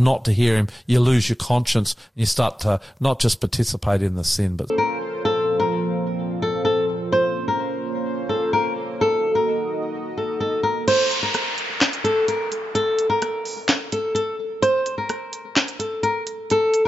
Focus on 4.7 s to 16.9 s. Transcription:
Already playing: analog synth pad A#3 C#4 F4 C5
4.78 nylon-string guitar A#4
5.25 analog synth pad A#2 F3 C4, nylon-string guitar A4
5.60 nylon-string guitar A#4
6.42 nylon-string guitar A4
6.65 nylon-string guitar A4
7.12 analog synth pad A#3 C#4 C5, nylon-string guitar C5
7.48 nylon-string guitar A#4
8.29 nylon-string guitar A4
8.53 nylon-string guitar A#4
9.00 analog synth pad D#4 F#4 D#5, nylon-string guitar A4
9.35 nylon-string guitar A#4
10.18 nylon-string guitar A4
10.40 nylon-string guitar A4
10.63 nylon-string guitar A#4
10.88 nylon-string guitar C5, closed hi-hat, crash, downlifter
11.11 closed hi-hat
11.23 nylon-string guitar A#4
11.34 cross-stick, closed hi-hat
11.58 closed hi-hat
11.81 snare, clap, closed hi-hat
11.93 closed hi-hat
12.04 nylon-string guitar A4, closed hi-hat
12.28 nylon-string guitar A#4, closed hi-hat
12.52 closed hi-hat
12.75 nylon-string guitar A4, closed hi-hat
12.99 closed hi-hat
13.10 nylon-string guitar A#4
13.22 cross-stick, closed hi-hat
13.45 open hi-hat
13.69 snare, clap, closed hi-hat
13.92 nylon-string guitar A4, closed hi-hat
14.15 nylon-string guitar A4, closed hi-hat
14.62 nylon-string guitar C5, closed hi-hat
14.86 closed hi-hat
14.98 nylon-string guitar A#4
15.09 cross-stick, closed hi-hat
15.33 closed hi-hat
15.56 snare, clap, closed hi-hat
15.68 closed hi-hat
15.79 nylon-string guitar A4, closed hi-hat
16.03 nylon-string guitar A#4, closed hi-hat
16.27 closed hi-hat
16.50 nylon-string guitar A4, closed hi-hat
16.74 closed hi-hat

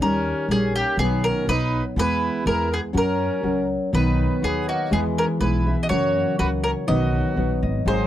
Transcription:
0.00 upright bass D#2, nylon-string guitar D#3 G3 C#4 D#4 A#4, trumpet C#4, mandolin A#4
0.49 upright bass A#1, nylon-string guitar G3 C#4 D#4 A#4, mandolin G#4
0.54 trumpet C#4
0.76 trumpet A#3, mandolin G4
0.97 upright bass B1, nylon-string guitar B2 D#3 F#3 B3 D#4 B4, mandolin G#4
1.03 trumpet B3
1.24 trumpet C#4, mandolin A#4
1.46 upright bass B1, nylon-string guitar F#3 B3 D#4 B4, trumpet D#4, mandolin B4
1.96 upright bass E2, nylon-string guitar E3 G#3 B3 E4 G#4, trumpet E4, mandolin B4
2.45 upright bass E2, nylon-string guitar G#3 B3 E4 G#4, trumpet E4, mandolin A#4
2.72 trumpet B3, mandolin G#4
2.93 upright bass F#2, nylon-string guitar F#3 C#4 F#4 A#4, trumpet C#4
2.97 mandolin A#4
3.42 upright bass C#2, nylon-string guitar F#3 C#4 F#4 A#4
3.93 upright bass B1, nylon-string guitar B2 D#3 F#3 B3 D#4 B4, harp D#3, trumpet D#4, mandolin B4
4.18 harp B3
4.42 upright bass D#2, nylon-string guitar F#3 B3 D#4 B4, trumpet B3, harp F#4, mandolin G#4
4.68 trumpet A#3, mandolin F#4, harp D#5
4.91 upright bass E2, nylon-string guitar E3 G#3 B3 E4 G#4, harp E3, trumpet B3, mandolin G#4
5.17 harp B3, trumpet C#4, mandolin A#4
5.40 upright bass B1, nylon-string guitar G#3 B3 E4 G#4, trumpet E4, harp G#4, mandolin B4
5.66 nylon-string guitar B3 E4 G#4, harp E5
5.82 trumpet F#4, mandolin D#5
5.89 upright bass F#2, harp C#3, nylon-string guitar F#3 C#4 F#4 A#4, trumpet F#4, mandolin C#5
6.15 harp A#3
6.38 upright bass C#2, nylon-string guitar F#3 C#4 F#4 A#4, trumpet F#4, harp F#4, mandolin B4
6.64 trumpet C#4, mandolin A#4, harp C#5
6.87 upright bass B1, nylon-string guitar B2 D#3 F#3 B3 D#4 B4, harp D#3, trumpet F#4, mandolin D#5
7.13 harp B3
7.35 upright bass A#1, nylon-string guitar F#3 B3 D#4 B4, harp F#4
7.62 upright bass G#1, harp D#5
7.86 upright bass G#1, nylon-string guitar G#2 D#3 F#3 C4 F#4 G#4, harp F#3, trumpet D#4, mandolin C5

